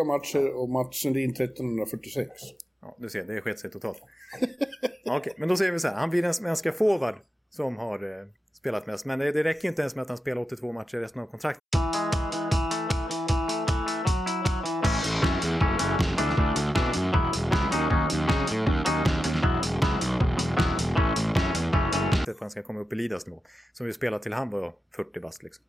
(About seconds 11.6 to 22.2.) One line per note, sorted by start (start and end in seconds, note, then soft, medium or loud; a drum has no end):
11.73 12.12 E3 medium
11.73 kick medium
11.73 closed hi-hat medium
11.93 12.52 G#3 medium
11.93 closed hi-hat soft
12.12 12.32 E3 medium
12.12 finger snap medium
12.12 kick medium
12.12 closed hi-hat medium
12.32 12.51 E3 medium
12.32 closed hi-hat soft
12.51 12.89 E3 medium
12.51 kick medium
12.51 closed hi-hat medium
12.71 13.10 A3 medium
12.71 closed hi-hat medium
12.89 13.09 E3 medium
12.89 finger snap medium
12.89 kick medium
12.89 closed hi-hat medium
13.09 13.28 E3 medium
13.09 closed hi-hat soft
13.28 13.66 E3 medium
13.28 kick medium
13.28 closed hi-hat medium
13.48 13.85 A3 medium
13.48 closed hi-hat soft
13.67 14.04 E3 medium
13.67 finger snap medium
13.67 kick medium
13.67 closed hi-hat medium
13.86 14.06 A3 medium
13.86 closed hi-hat soft
14.05 14.43 F#3 medium
14.05 kick medium
14.05 closed hi-hat medium
14.26 14.64 E4 medium
14.26 closed hi-hat soft
14.45 14.63 F#3 medium
14.45 finger snap medium
14.45 kick medium
14.45 closed hi-hat medium
14.63 14.81 E3 medium
14.63 closed hi-hat soft
14.83 14.98 A1 medium
14.83 15.01 E3 medium
14.83 15.01 A3 medium
14.83 15.02 C#4 medium
14.83 kick medium
14.83 crash medium
15.03 15.17 A1 medium
15.03 15.20 E3 medium
15.03 15.20 A3 medium
15.03 closed hi-hat medium
15.22 15.36 F#2 medium
15.22 15.40 E3 medium
15.22 15.40 A3 medium
15.22 15.40 C#4 medium
15.22 kick loud
15.22 snare loud
15.41 15.56 E2 medium
15.41 15.58 E3 medium
15.41 15.59 A3 medium
15.41 closed hi-hat medium
15.61 15.74 F#1 medium
15.61 15.77 E3 medium
15.61 15.78 A3 medium
15.61 15.78 C#4 medium
15.61 kick medium
15.79 15.94 F#1 medium
15.79 15.97 E3 medium
15.79 15.97 A3 medium
15.79 15.98 C#4 medium
15.79 closed hi-hat medium
15.98 16.13 F#1 medium
15.98 16.16 E3 medium
15.98 16.16 A3 medium
15.98 kick medium
15.98 snare loud
16.18 16.32 D2 medium
16.18 16.36 E3 medium
16.18 16.36 A3 medium
16.18 16.36 D4 medium
16.18 closed hi-hat medium
16.29 snare soft
16.37 16.51 D2 medium
16.37 16.55 E3 medium
16.37 16.56 A3 medium
16.37 16.56 D4 medium
16.37 kick medium
16.56 16.69 D2 medium
16.56 16.74 E3 medium
16.56 16.74 A3 medium
16.56 closed hi-hat medium
16.75 16.89 B2 medium
16.75 16.92 E3 medium
16.75 16.93 A3 medium
16.75 16.94 D4 medium
16.75 kick loud
16.75 snare loud
16.93 17.09 F#2 medium
16.93 17.11 E3 medium
16.93 17.12 A3 medium
16.93 closed hi-hat medium
17.13 17.27 E1 medium
17.13 17.31 F#3 medium
17.13 17.32 B3 medium
17.13 17.32 E4 medium
17.13 kick loud
17.33 17.48 E1 medium
17.33 17.50 F#3 medium
17.33 17.51 B3 medium
17.33 closed hi-hat medium
17.51 17.66 C#2 medium
17.51 17.70 F#3 medium
17.51 17.70 B3 medium
17.51 17.70 E4 medium
17.51 kick loud
17.51 snare loud
17.71 17.86 D#2 medium
17.71 17.88 F#3 medium
17.71 17.89 C#4 medium
17.71 17.89 D#4 medium
17.71 closed hi-hat medium
17.89 18.04 D#2 medium
17.89 18.08 F#3 medium
17.89 18.08 C#4 medium
17.89 18.08 D#4 medium
17.89 kick loud
18.09 18.25 D#2 medium
18.09 18.26 F#3 medium
18.09 18.27 C#4 medium
18.09 closed hi-hat medium
18.28 18.42 C#3 medium
18.28 18.46 F#3 medium
18.28 18.46 C#4 medium
18.28 18.47 D#4 medium
18.28 kick loud
18.28 snare loud
18.47 18.63 A2 medium
18.47 18.65 F#3 medium
18.47 18.65 C#4 medium
18.47 closed hi-hat medium
18.66 18.80 D#2 medium
18.66 18.84 F#3 medium
18.66 18.84 C#4 medium
18.66 kick medium
18.85 19.00 D#2 medium
18.85 19.04 F#3 medium
18.85 19.04 C#4 medium
18.85 19.05 D#4 medium
18.85 closed hi-hat medium
19.05 19.19 D#2 medium
19.05 19.23 F#3 medium
19.05 19.23 C#4 medium
19.05 kick medium
19.05 snare medium
19.24 19.38 D#2 medium
19.24 19.41 F#3 medium
19.24 19.42 C#4 medium
19.24 closed hi-hat medium
19.34 snare soft
19.43 19.57 E1 medium
19.43 19.61 F#3 medium
19.43 19.61 B3 medium
19.43 19.62 E4 medium
19.43 kick medium
19.62 19.76 E1 medium
19.62 19.80 F#3 medium
19.62 19.80 B3 medium
19.62 closed hi-hat medium
19.82 19.95 C#2 medium
19.82 20.00 F#3 medium
19.82 20.00 B3 medium
19.82 20.00 E4 medium
19.82 kick loud
19.82 snare loud
20.01 20.15 B1 medium
20.01 20.19 F#3 medium
20.01 20.19 B3 medium
20.01 closed hi-hat medium
20.20 20.34 E1 medium
20.20 20.36 F#3 medium
20.20 20.37 B3 medium
20.20 kick loud
20.37 20.52 E1 medium
20.37 20.55 F#3 medium
20.37 20.56 B3 medium
20.37 closed hi-hat medium
20.57 20.72 E1 medium
20.57 20.76 F#3 medium
20.57 20.76 B3 medium
20.57 20.76 E4 medium
20.57 kick loud
20.57 snare loud
20.77 20.92 E1 medium
20.77 20.95 F#3 medium
20.77 20.95 B3 medium
20.77 closed hi-hat medium
20.96 21.11 A1 medium
20.96 21.14 E3 medium
20.96 21.15 A3 medium
20.96 21.15 C#4 medium
20.96 kick loud
21.16 21.29 A1 medium
21.16 21.33 E3 medium
21.16 21.33 A3 medium
21.16 closed hi-hat medium
21.35 21.49 F#2 medium
21.35 21.53 E3 medium
21.35 21.54 A3 medium
21.35 21.54 C#4 medium
21.35 kick loud
21.35 snare loud
21.54 21.68 E2 medium
21.54 21.72 E3 medium
21.54 21.72 A3 medium
21.54 closed hi-hat medium
21.73 21.87 F#1 medium
21.73 21.91 E3 medium
21.73 21.92 A3 medium
21.73 21.92 C#4 medium
21.73 kick medium
21.92 22.06 F#1 medium
21.92 22.11 E3 medium
21.92 22.11 A3 medium
21.92 22.11 C#4 medium
21.92 closed hi-hat medium
22.12 22.25 D#2 medium
22.12 22.25 E3 medium
22.12 22.25 A3 medium
22.12 kick loud
22.12 snare loud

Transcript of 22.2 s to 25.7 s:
för att han ska komma upp i Lidas nivå. Som vi spelade till han var 40 bast liksom.